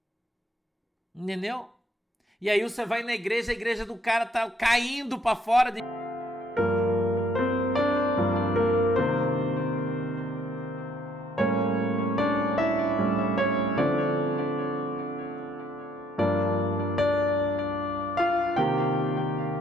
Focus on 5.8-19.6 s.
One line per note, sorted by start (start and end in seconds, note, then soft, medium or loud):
5.80 6.60 D3 medium
5.80 6.58 F3 soft
5.80 6.59 C4 medium
5.80 6.59 F4 medium
5.80 6.59 F5 medium
6.57 7.11 G2 soft
6.57 7.11 F3 soft
6.57 7.34 A#3 medium
6.57 7.33 A#4 medium
7.35 7.48 C4 medium
7.35 7.45 C5 medium
7.75 8.54 D4 medium
7.75 8.59 D5 medium
8.17 8.53 G2 soft
8.17 8.54 F3 soft
8.17 8.54 A#3 soft
8.56 8.96 A#3 medium
8.56 8.98 A#4 medium
8.96 10.14 C3 soft
8.96 10.14 D#3 soft
8.96 10.15 A#3 medium
8.96 10.54 C4 medium
8.96 10.53 C5 medium
11.38 12.96 A2 soft
11.38 12.97 G3 soft
11.38 13.74 A#3 medium
11.38 12.14 C#4 medium
11.38 12.20 C#5 medium
12.18 12.28 D4 medium
12.18 12.27 D5 medium
12.58 13.34 E4 medium
12.58 13.34 E5 medium
12.98 13.34 A2 soft
12.98 13.34 G3 soft
12.98 13.34 C#4 soft
13.38 13.75 C#4 medium
13.38 13.75 C#5 medium
13.77 14.31 D3 soft
13.77 14.31 F3 soft
13.77 14.31 C4 medium
13.77 15.34 D4 medium
13.77 15.34 D5 medium
16.18 18.54 G2 soft
16.18 18.54 F3 soft
16.18 18.54 A#3 medium
16.18 16.94 D4 medium
16.18 16.94 D5 medium
16.98 18.14 D4 medium
16.98 18.21 D5 medium
18.17 18.56 F4 medium
18.17 18.59 F5 medium
18.56 19.11 C3 soft
18.56 19.11 D#3 soft
18.56 19.11 A#3 medium
18.56 19.61 G4 medium
18.56 19.61 G5 medium